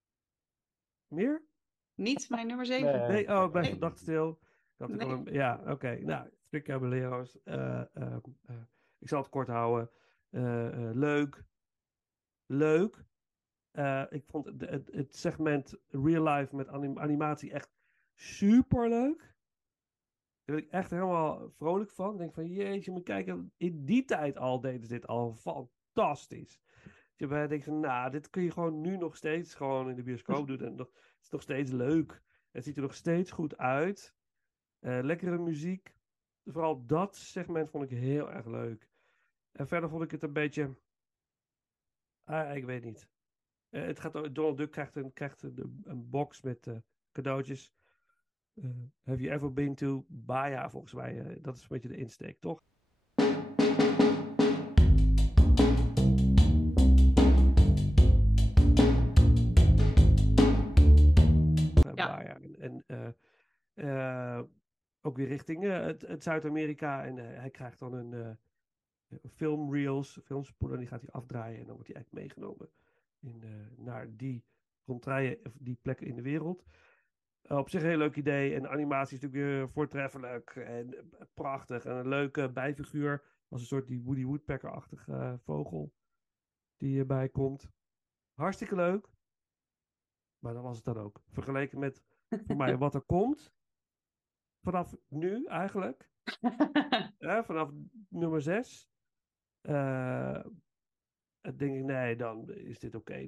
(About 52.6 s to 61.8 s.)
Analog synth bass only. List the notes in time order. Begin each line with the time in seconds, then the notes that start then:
54.78 G#1
55.38 A#1
55.97 C2
56.38 D#2
56.77 C2
57.17 C2
57.57 G1
57.98 G#1
58.57 A#1
59.17 A#1
59.57 G#1
59.97 G#1
60.77 D2
61.17 D#2
61.77 F2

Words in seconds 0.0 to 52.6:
Meer? Niet mijn nummer 7. Nee. Nee, oh, ik ben Nee. gedacht stil. Ik Nee. een- ja, oké. Nou, Three Caballeros. eh, eh, eh, ik zal het kort houden. Eh, eh, leuk. Leuk. Eh, ik vond het, het, het segment real life met anim- animatie echt super leuk. Daar ben ik echt helemaal vrolijk van. Ik denk van, jeetje, moet kijken. In die tijd al deden ze dit al fantastisch. Je bij denkt van, nou, dit kun je gewoon nu nog steeds gewoon in de bioscoop doen. En nog, het is nog steeds leuk. Het ziet er nog steeds goed uit. Eh, lekkere muziek. Vooral dat segment vond ik heel erg leuk. En verder vond ik het een beetje... Ah, ik weet niet. Eh, het gaat, Donald Duck krijgt een, krijgt een box met eh, cadeautjes. Eh, have you ever been to Baja, volgens mij. eh, dat is een beetje de insteek, toch?